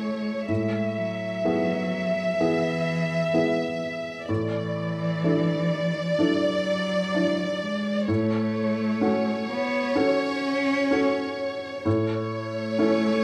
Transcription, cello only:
Already playing: A3
0.49 G#3
0.97 F#3
2.41 E3
4.30 E3
6.22 F#3
7.62 G#3
8.10 A3
9.51 B3
9.98 C#4
12.33 A3

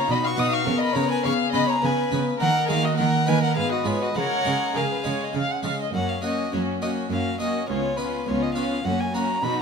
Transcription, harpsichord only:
0.08 B2
0.36 B2 D#4 F#4
0.66 C#3
0.95 C#3 C#4 B4
1.25 C#3
1.54 C#3 C#4 B4
1.83 C#3
2.11 C#3 C#4 B4
2.41 D#3
2.69 D#3 A#3 A#4
2.98 D#3
3.26 D#3 A#3 A#4
3.56 G#2
3.85 G#2 G#3 B3 G#4
4.15 C#3
4.44 C#3 G#3 C#4 G#4
4.74 C#3
5.04 C#3 G#3 C#4 G#4
5.33 C#3
5.63 C#3 G#3 C#4 G#4
5.93 F#2
6.22 A#3 C#4 F#4
6.52 F#2
6.82 A#3 C#4 F#4
7.10 F#2
7.40 A#3 C#4 F#4
7.68 C#2
7.97 B3 C#4 F4
8.26 C#2
8.55 B3 C#4 F4
8.85 F#2
9.14 A#3 C#4 F#4
9.43 B2

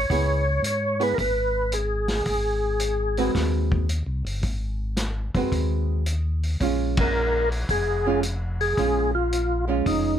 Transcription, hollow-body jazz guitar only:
0.10 B3 E4 G#4
1.00 B3 E4 G#4
3.18 G#3 C4 F#4 B4
5.36 G#3 C4 F#4 B4
6.61 G#3 C#4 F4
8.07 G#3 C#4 F4
8.78 G#3 C#4 F4
9.68 G#3 C#4 F4

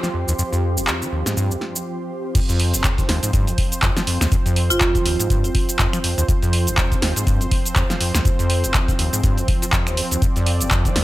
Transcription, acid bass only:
0.03 F3
0.14 F2
0.28 D#2
0.38 F2
0.52 F2
0.77 F1
0.88 F2
1.02 F3
1.12 D#2
1.26 G#2
1.37 G2
1.51 F2
2.35 F2
2.49 F2
2.74 F1
2.84 F2
2.98 F3
3.09 D#2
3.23 G#2
3.33 G2
3.47 F2
3.83 F2
3.96 F3
4.07 F2
4.21 D#2
4.32 F2
4.46 F2
4.70 F1
4.81 F2
4.95 F3
5.05 D#2
5.19 G#2
5.30 G2
5.44 F2
5.79 F2
5.93 F3
6.04 F2
6.18 D#2
6.28 F2
6.42 F2
6.67 F1
6.78 F2
6.92 F3
7.02 D#2
7.16 G#2
7.27 G2
7.41 F2
7.76 F2
7.90 F3
8.01 F2
8.15 D#2
8.25 F2
8.39 F2
8.64 F1
8.74 F2
8.88 F3
8.99 D#2
9.13 G#2
9.24 G2
9.38 F2
9.62 F3
9.73 F2
9.87 D#2
9.97 F2
10.11 D#2
10.22 F2
10.36 F2
10.61 F1
10.71 F2
10.85 F3
10.96 D#2

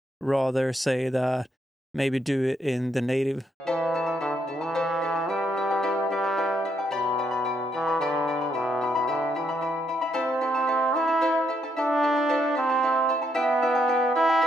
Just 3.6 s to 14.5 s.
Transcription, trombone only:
3.68 E3
4.21 D3
4.48 E3
5.29 G3
6.10 G3
6.93 B2
7.75 E3
8.00 D3
8.55 B2
8.96 B2
9.09 D3
9.37 E3
10.16 C4
10.96 E4
11.78 D4
12.57 C4
13.37 B3
14.16 E4

